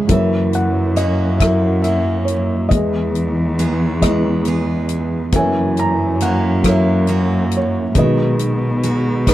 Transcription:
Already playing: G#3 C#4 E4 G#4 C#5
0.07 F#1 F#2 E3 F#3 E4 A#4 E5, kick, closed hi-hat
0.13 A#4 C#5
0.53 F#5, closed hi-hat
0.96 A#3 C#4 F#4 D#5, closed hi-hat
1.38 F#3 A#3 E4 A#4 E5, kick, cross-stick, closed hi-hat
1.82 A#3 C#4 F#4 E5, closed hi-hat
2.25 C#5, closed hi-hat
2.68 E2 E3 G#3 E4 D#5, kick, closed hi-hat
2.75 G#4 B4
3.15 closed hi-hat
3.59 B3 G#4, closed hi-hat
4.01 G#3 B3 E4 D#5, kick, cross-stick, closed hi-hat
4.45 B3 G#4, closed hi-hat
4.89 closed hi-hat
5.32 F#1 F#2 E3 F#3 E4 A#4 G#5, kick, closed hi-hat
5.36 C#5 E5
5.77 A#5, closed hi-hat
6.20 A#3 C#4 F#4 F#5, closed hi-hat
6.63 F#3 A#3 E4 A#4, kick, cross-stick, closed hi-hat
6.68 C#5 E5
7.07 A#3 C#4 F#4, closed hi-hat
7.51 closed hi-hat
7.57 C#5
7.94 B1 B2 D#3 G#3 D#4 F#4 B4, kick, closed hi-hat
7.98 G#4 D#5
8.39 closed hi-hat
8.83 G#3 D#4 F#4, closed hi-hat
9.26 G#3 D#4 B4, kick, cross-stick, closed hi-hat

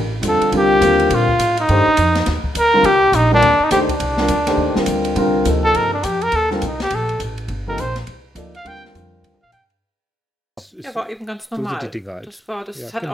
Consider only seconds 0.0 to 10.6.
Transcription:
Already playing: A1
0.22 E2 D3 G3 C4 F4 A4, hi-hat pedal, ride
0.28 A4
0.41 muted upright bass stroke, ride
0.52 C2 D3 G3 C4 F4 A#4, ride
0.57 G4
0.81 D#2 D3 G3 C4 F4 A#4, hi-hat pedal, ride
1.00 ride
1.10 A#2, ride
1.14 F4
1.28 kick
1.39 A2, hi-hat pedal, ride
1.57 D#4, ride
1.69 G2 D#3 A3 D4 G4 C5, ride
1.87 muted upright bass stroke
1.97 F2, hi-hat pedal, ride
2.15 snare, ride
2.26 D#2, snare, ride
2.44 muted upright bass stroke, kick
2.55 D2 A#4, hi-hat pedal, ride
2.74 D3 G3 C4 F4 A#4
2.83 C2 G4, ride
3.12 A#1 D#4, hi-hat pedal, ride
3.31 D3 G3 C4 D4 F4 A#4
3.41 D#2, ride
3.59 muted upright bass stroke
3.64 D#4
3.71 D2 D#3 A3 D4 G4 C5, snare, hi-hat pedal, ride
3.89 D4, kick, ride
4.00 C2, ride
4.17 D3 G3 C4 F4 A#4, snare
4.28 D2, hi-hat pedal, ride
4.47 D#3 A3 D4 G4 C5, snare, ride
4.57 D#2
4.75 D3 G3 C4 F4 A#4, muted upright bass stroke, snare
4.86 D2, hi-hat pedal, ride
5.05 ride
5.16 C2 D3 G3 C4 F4 A#4, ride
5.45 D2 C3 F3 A#3 D#4 A4, hi-hat pedal, ride
5.64 A4
5.74 G2 A#4, ride
5.93 D4
6.03 F2 G4, hi-hat pedal, ride
6.21 A#4, ride
6.32 D#2 A4, ride
6.51 D3 G3 C4 F4 A#4, snare
6.62 C2 D#4, hi-hat pedal, ride
6.80 G4, snare, ride
6.90 A#1, ride
6.95 A4
7.09 ride
7.20 A1, hi-hat pedal, ride
7.38 ride
7.48 G1, ride
7.67 C3 F3 A#3 D#4 A4 A#4
7.78 A#1 C5, hi-hat pedal, ride
7.96 snare, ride
8.07 C2, ride
8.35 D2 F3 A#3 D#4 A4 D5, hi-hat pedal, ride
8.55 F5, ride
8.64 D#2 D3 G3 C4 F4 A#4 G5, ride
8.75 snare
8.85 snare
8.93 F2 D3 G3 C4 F4 A#4, hi-hat pedal, ride
9.22 D#2, ride
9.33 C2
9.42 A#1 F5
9.52 G2 G5, hi-hat pedal, ride
9.70 ride

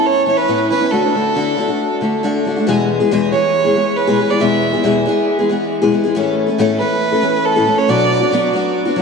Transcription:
Already playing: B3 C#4 E4
0.06 C#5
0.26 E3 B3 C#4 E4 C#5
0.37 B4
0.48 A2 E3 B3 C#4 E4
0.70 E3 B3 C#4 E4 B4
0.80 B3 C#4 E4
0.91 D3 A3 D4 F#4 A4
1.02 A3 D4 F#4
1.14 D3 A3 D4 F#4
1.35 D3 A3 D4 F#4
1.57 D3 A3 D4 F#4
1.68 A3 D4 F#4
2.01 D3 A3 D4 F#4
2.23 D3 A3 D4 F#4
2.45 D3 A3 D4 F#4
2.56 A3 D4 F#4
2.67 E2 B2 E3 G#3 B3 G#4
3.00 E3 G#3 B3 G#4
3.11 E2 B2 E3 G#3 B3 G#4
3.32 E3 G#3 B3 G#4 C#5
3.65 E3 G#3 B3 G#4
3.75 E3 G#3 B3 G#4
3.96 B4
4.07 E2 B2 E3 G#3 B3 G#4
4.19 E3 G#3 B3 G#4
4.30 E3 G#3 B3 G#4 D5
4.40 E2 B2 E3 G#3 B3 G#4 E5
4.73 E3 G#3 B3 G#4
4.83 E2 B2 E3 G#3 B3 G#4
5.06 E3 G#3 B3 G#4
5.39 E3 G#3 B3 G#4
5.49 E3 G#3 B3 G#4
5.82 E2 B2 E3 G#3 B3 G#4
5.92 E3 G#3 B3 G#4
6.04 E3 G#3 B3 G#4
6.15 A2 E3 A3 C#4 A4
6.47 A3 C#4 A4
6.58 A2 E3 A3 C#4 A4
6.79 E3 A3 C#4 A4 B4
7.12 A3 C#4 A4
7.22 E3 A3 C#4 A4
7.45 A4
7.56 A2 E3 A3 C#4 A4
7.66 E3 A3 C#4 A4
7.77 A3 C#4 A4 C#5
7.88 B2 F#3 B3 D4 F#4 D5
8.20 B3 D4 F#4
8.32 B2 F#3 B3 D4 F#4
8.53 F#3 B3 D4 F#4
8.85 B3 D4 F#4
8.96 F#3 B3 D4

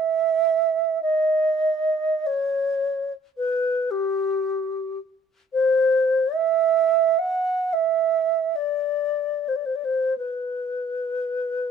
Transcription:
Already playing: E5
1.02 D#5
2.26 C#5
3.37 B4
3.90 G4
5.53 C5
6.34 E5
7.18 F#5
7.73 E5
8.55 D5
9.48 C5
9.55 D5
9.65 C5
9.75 D5
9.84 C5
10.17 B4

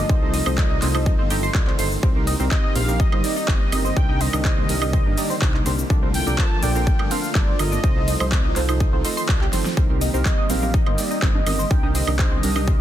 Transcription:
Already playing: F3 F4 D#5
0.09 C2 D#3 A3 C4 D#4 F4 A4 C5, kick, shaker
0.22 D#4 F4 A4 C5
0.34 D#4 D#5, open hi-hat, shaker
0.46 C2 C4 D#4 F4 A4 C5, high woodblock, shaker
0.58 F4 D5, kick, clap, shaker
0.70 D#4 D#5
0.82 C2 C4 D#4 F4 A4 C5, clap, open hi-hat, shaker
0.95 D#4 F4 A4 C5, high woodblock, shaker
1.06 D#4 D#5, kick, shaker
1.19 G1 C4 D#4 F4 A4 C5
1.30 D#4 F4 G4 A4 D#5 G5, open hi-hat, shaker
1.43 C5 C6, shaker
1.55 C2 D#4 F4 A4 D5, kick, clap, shaker
1.67 C4 C5, clap
1.79 G1 D#4 F4 A4 C5 C6, open hi-hat, shaker
1.92 shaker
2.03 C2 G3 A#3 C4 D#4 G4 A#4 C5, kick, shaker
2.15 C4 D#4 G4 A#4
2.27 D#4 D#5, open hi-hat, shaker
2.40 C2 C4 D#4 G4 A#4 C5, shaker
2.51 D#5, kick, clap, shaker
2.64 D#4 D#5
2.75 A#1 C4 D#4 G4 A#4 C5 F5, open hi-hat, shaker
2.88 C4 D#4 G4 A#4, shaker
3.00 C4 D#4 D#5, kick, shaker
3.12 G1 C4 D#4 G4 A#4 C5, high woodblock
3.24 C4 D#4 G4 D5, open hi-hat, shaker
3.36 D#4 D#5, shaker
3.48 G1 C4 D#4 G4 C5 D#5, kick, clap, shaker
3.72 G1 C4 D#4 G4 A#4 D#5, open hi-hat, high woodblock, shaker
3.85 C4 C5, shaker
3.96 C2 D3 D#3 D4 D#4 G4 A#4 G5, kick, shaker
4.09 D4 D#4 G4 A#4 D#5
4.21 C4 C5 D#5, open hi-hat, shaker
4.33 C2 D4 D#4 G4 A#4, high woodblock, shaker
4.45 D4 D#4 G4 C5 D#5, kick, clap, shaker
4.57 C4 C5
4.69 C2 D4 D#4 G4 A#4, open hi-hat, shaker
4.82 D4 D#4 G4 A#4 D#5, high woodblock, shaker
4.93 C4 D4 D#4 A#4 C5, kick, shaker
5.06 G1 D4 D#4 G4 A#4
5.17 D4 D#4 G4 D5 D#5, open hi-hat, shaker
5.30 C4 C5, shaker
5.42 C2 D4 D#4 G4 C5, kick, clap, shaker
5.54 D#4 D#5, clap
5.66 C2 C4 D4 D#4 G4 A#4 C5, open hi-hat, shaker
5.79 shaker
5.90 C2 D3 F3 A3 D4 F4 A4 A#4 D5, kick, shaker
6.03 C4 D4 F4 A4 A#4 C5
6.14 G5, open hi-hat, shaker
6.27 C2 D4 F4 A4 A#4 D5, shaker
6.38 C4 C5 A5, kick, clap, shaker
6.63 A#1 D4 F4 A4 A#4 D5 G5, open hi-hat, shaker
6.75 C4 D4 F4 A4 A#4 C5, shaker
6.87 kick, shaker
6.99 G1 D4 F4 A4 A#4 D5, high woodblock
7.11 C4 D4 F4 A4 A#4 C5 F5, open hi-hat, shaker
7.24 shaker
7.35 G1 D4 F4 A4 A#4 D5, kick, clap, shaker
7.48 C4 C5
7.59 G1 D4 F4 A4 A#4 D#5, open hi-hat, high woodblock, shaker
7.72 D4 D5, shaker
7.84 C2 D#3 F3 C4 D#4 F4 A4 C5, kick, shaker
7.96 D#4 F4 A4 C5
8.08 D#4 D#5, open hi-hat, shaker
8.20 C2 C4 D#4 F4 A4 C5, high woodblock, shaker
8.32 D#4, kick, clap, shaker
8.45 D#4 D#5
8.56 C2 C4 D#4 F4 A4 C5, clap, open hi-hat, shaker
8.69 D#4 F4 A4 C5, high woodblock, shaker
8.80 D#4 F4 D#5, kick, shaker
8.93 C2 C4 D#4 F4 A4 C5
9.05 D#4 F4 A4 C5 D#5 C6, open hi-hat, shaker
9.17 C5 C6, shaker
9.29 C2 D#4 F4 A4 D5, kick, clap, shaker
9.41 G4 G5, clap
9.53 G1 C4 D#4 F4 A4 C5, snare, open hi-hat, shaker
9.66 snare, shaker
9.77 C2 D#3 G3 A#3 C4 D#4 G4 A#4 C5, kick, shaker
9.90 C4 D#4 G4 A#4
10.01 D#4 D#5, open hi-hat, shaker
10.14 C2 C4 D#4 G4 A#4 C5, shaker
10.25 D#5, kick, clap, low conga, shaker
10.38 D#4 D#5
10.50 A#1 C4 D#4 G4 A#4 C5 F5, open hi-hat, low conga, shaker
10.62 C4 D#4 G4 A#4, low conga, shaker
10.74 C4 D#4 G4 A#4 D#5, kick, shaker
10.86 G1 C4 D#4 G4 A#4 C5, high woodblock
10.98 C4 D#4 G4 D5, open hi-hat, shaker
11.11 D#4 D#5, shaker
11.22 G1 C4 D#4 G4 C5 D#5, kick, clap, shaker
11.35 high conga
11.46 G1 C4 D#4 G4 A#4 D#5, open hi-hat, high woodblock, shaker
11.59 C4 C5, shaker
11.71 C2 D3 A#3 D4 D#4 G4 A#4 G5, kick, shaker
11.83 D4 D#4 G4 A#4 D#5, high conga
11.95 C4 C5 D#5, open hi-hat, shaker
12.07 C2 D4 D#4 G4 A#4, high woodblock, shaker
12.19 D4 D#4 G4 C5 D#5, kick, clap, shaker
12.32 C4 C5
12.43 C2 D4 D#4 G4 A#4, open hi-hat, low conga, shaker
12.56 D4 D#4 G4 A#4 D#5, high conga, low conga, high woodblock, shaker
12.67 C4 D4 D#4 G4 A#4 C5, kick, shaker

